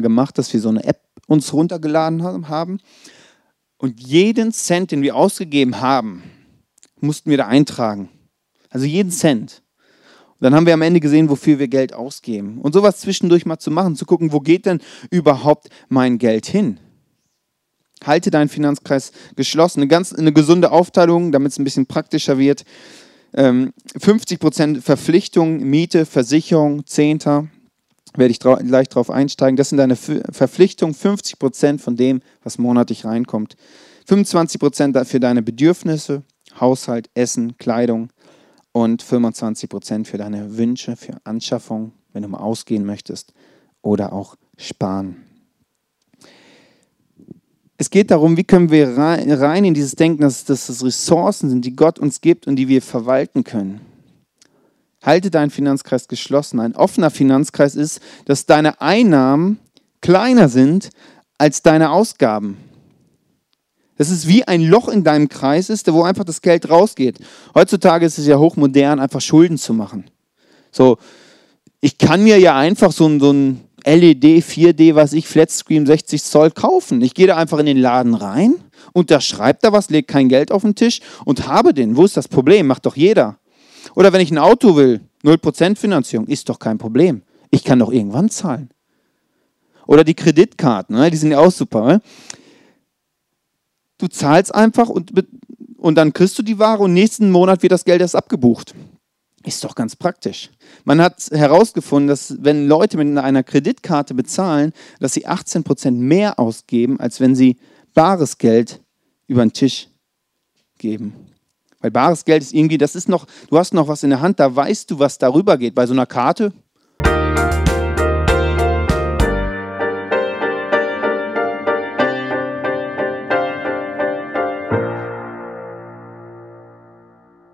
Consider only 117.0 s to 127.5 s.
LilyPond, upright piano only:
<<
  \new Staff \with { instrumentName = "Upright piano" } { \time 4/4 \key bes \major \tempo 4 = 93 << { <d'' bes''>16 r2. r8. | r1 | r1 | r1 | } \\ { <f' g' bes' ees''>8 <f' g' bes' f''>8 <f' g' bes' c''>8 <f' g' bes' ees''>8 <f' g' bes' c''>8 <f' g' bes' f''>8 <f' g' bes' ees''>8 <d' g' bes' d''>8~ | <d' g' bes' d''>8 <d' g' bes' d''>8 <d' g' bes' c''>8 <d' g' bes' d''>8 <d' g' bes' d''>8 <d' g' bes' d''>8 <d' g' bes' f''>8 <d' g' bes' d''>8 | <d' g' c'' d''>8 <d' g' c'' d''>8 <d' g' c'' d''>8 <d' g' c'' d''>8 <d' g' c'' f''>8 <d' g' c'' d''>8 <d' g' c'' d''>8 <d' g' c'' f''>8 | <d' f' bes' c''>1 | } >> }
  \new Staff \with { instrumentName = "Upright piano" } { \clef bass \time 4/4 \key bes \major ees4. r2 g,8~ | g,4 r2. | c4. r2 r8 | bes,,1 | }
>>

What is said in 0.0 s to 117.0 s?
gemacht, dass wir so eine App uns runtergeladen haben und jeden Cent, den wir ausgegeben haben, mussten wir da eintragen. Also jeden Cent. Und dann haben wir am Ende gesehen, wofür wir Geld ausgeben. Und sowas zwischendurch mal zu machen, zu gucken, wo geht denn überhaupt mein Geld hin? Halte deinen Finanzkreis geschlossen. Eine ganz eine gesunde Aufteilung, damit es ein bisschen praktischer wird. 50% ähm, Verpflichtung, Miete, Versicherung, Zehnter, werde ich gleich darauf einsteigen. Das sind deine Verpflichtungen, 50% von dem, was monatlich reinkommt. 25% für deine Bedürfnisse, Haushalt, Essen, Kleidung und 25% für deine Wünsche, für Anschaffung, wenn du mal ausgehen möchtest oder auch sparen. Es geht darum, wie können wir rein in dieses Denken, dass, dass das Ressourcen sind, die Gott uns gibt und die wir verwalten können. Halte deinen Finanzkreis geschlossen. Ein offener Finanzkreis ist, dass deine Einnahmen kleiner sind als deine Ausgaben. Das ist wie ein Loch in deinem Kreis ist, wo einfach das Geld rausgeht. Heutzutage ist es ja hochmodern, einfach Schulden zu machen. So, ich kann mir ja einfach so ein, so ein LED, 4D, was ich, Flatscreen 60 Zoll kaufen. Ich gehe da einfach in den Laden rein, unterschreibe da was, lege kein Geld auf den Tisch und habe den. Wo ist das Problem? Macht doch jeder. Oder wenn ich ein Auto will, 0% Finanzierung, ist doch kein Problem. Ich kann doch irgendwann zahlen. Oder die Kreditkarten, ne? die sind ja auch super. Ne? Du zahlst einfach und, und dann kriegst du die Ware und nächsten Monat wird das Geld erst abgebucht. Ist doch ganz praktisch. Man hat herausgefunden, dass wenn Leute mit einer Kreditkarte bezahlen, dass sie 18% mehr ausgeben, als wenn sie bares Geld über den Tisch geben. Weil bares Geld ist irgendwie, das ist noch, du hast noch was in der Hand, da weißt du, was darüber geht. Bei so einer Karte,